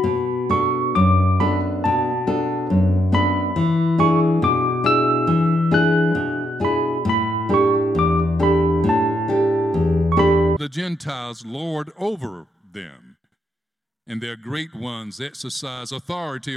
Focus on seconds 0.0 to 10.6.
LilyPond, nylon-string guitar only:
\new Staff \with { instrumentName = "Nylon-string guitar" } { \time 2/4 \key b \minor \tempo 4 = 68 b,8 <b d' a'>8 fis,8 <b d' a'>8 | b,8 <b d' a'>8 fis,8 <b d' a'>8 | e8 <d' e' gis'>8 b,8 <d' e' gis'>8 | e8 <d' e' gis'>8 b,8 <d' e' gis'>8 |
a,8 <d' g' a'>8 e,8 <d' g' a'>8 | a,8 <d' g' a'>8 e,8 <d' g' a'>8 | }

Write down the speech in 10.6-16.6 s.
the Gentiles lord over them and their great ones exercise authority